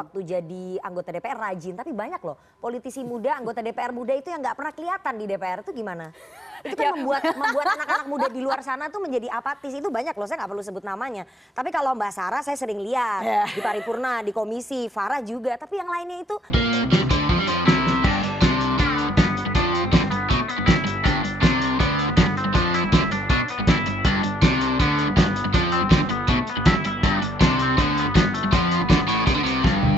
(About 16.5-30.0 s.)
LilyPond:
<<
  \new Staff \with { instrumentName = "Clean electric guitar" } { \time 4/4 \key g \mixolydian \tempo 4 = 160 r2. e'4 | d'4 d'4 b4 b4 | d'8 c'4 b8 a8 b8 e'4 | d'4 d'4 b4 b8 c'8 |
d'8 e'4 d'8 d'8 b8 e'4 | d'4 d'4 b4 b4 | d'8 c'4 b8 a8 b8 e'8 e'8 | d'4 d'8 c'8 b8 b8 b8 a8 |
b2.~ b8 r8 | }
  \new Staff \with { instrumentName = "Overdriven electric guitar" } { \clef bass \time 4/4 \key g \mixolydian bes8. c16 g16 c16 d8 f16 g16 f8 c4 | g,8 g,8 c4 d8. g,16 g,16 g,8 g,16 | f8. g,16 d16 g,16 g,8 b,16 r8 g,16 g,16 g,16 g,8 | g,8 g,8 c4 d8. g,16 g,16 g,8 g,16 |
f8. g,16 d16 g,16 g,8 b,16 r8 g,16 g,16 g,16 g,8 | g,8 g,8 c4 d8. g,16 g,16 g,8 g,16 | f8. g,16 d16 g,16 g,8 b,16 r8 g,16 g,16 g,16 g,8 | g,8 g,8 c4 d8. g,16 g,16 g,8 g,16 |
f8. g,16 d16 g,16 a,8 c16 d16 c8 g,4 | }
  \new Staff \with { instrumentName = "Picked electric bass" } { \clef bass \time 4/4 \key g \mixolydian bes,8. c,16 g,16 c,16 d,8 f,16 g,16 f,8 c,4 | g,,8 g,,8 c,4 d,8. g,,16 g,,16 g,,8 g,,16 | f,8. g,,16 d,16 g,,16 g,,8 b,,16 r8 g,,16 g,,16 g,,16 g,,8 | g,,8 g,,8 c,4 d,8. g,,16 g,,16 g,,8 g,,16 |
f,8. g,,16 d,16 g,,16 g,,8 b,,16 r8 g,,16 g,,16 g,,16 g,,8 | g,,8 g,,8 c,4 d,8. g,,16 g,,16 g,,8 g,,16 | f,8. g,,16 d,16 g,,16 g,,8 b,,16 r8 g,,16 g,,16 g,,16 g,,8 | g,,8 g,,8 c,4 d,8. g,,16 g,,16 g,,8 g,,16 |
f,8. g,,16 d,16 g,,16 a,,8 c,16 d,16 c,8 g,,4 | }
  \new DrumStaff \with { instrumentName = "Drums" } \drummode { \time 4/4 bd8 hh8 sn8 <hh bd>8 bd8 hh8 sn8 sn8 | <cymc bd>8 hh8 <hh bd sn>8 hh8 <hh bd>8 hh8 <hh bd sn>8 hh8 | <hh bd>8 hh8 <hh bd sn>8 hh8 <hh bd>8 hh8 <hh bd sn>8 hh8 | <hh bd>8 hh8 <hh bd sn>8 hh8 <hh bd>8 hh8 <hh bd sn>8 hh8 |
<hh bd>8 hh8 <hh bd sn>8 hh8 <hh bd>8 hh8 <hh bd sn>8 hh8 | <hh bd>8 hh8 <hh bd sn>8 hh8 <hh bd>8 hh8 <hh bd sn>8 hh8 | <hh bd>8 hh8 <hh bd sn>8 hh8 <hh bd>8 hh8 <hh bd sn>8 hh8 | <hh bd>8 hh8 <hh bd sn>8 hh8 <hh bd>8 hh8 <hh bd sn>8 hh8 |
<hh bd>8 hh8 <hh bd sn>8 hh8 <hh bd>8 hh8 <bd sn>8 tomfh8 | }
>>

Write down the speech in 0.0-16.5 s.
waktu jadi anggota DPR rajin, tapi banyak loh politisi muda, anggota DPR muda itu yang nggak pernah kelihatan di DPR itu gimana? itu kan ya. membuat membuat anak-anak muda di luar sana tuh menjadi apatis itu banyak loh saya nggak perlu sebut namanya tapi kalau Mbak Sarah saya sering lihat ya. di paripurna di komisi Farah juga tapi yang lainnya itu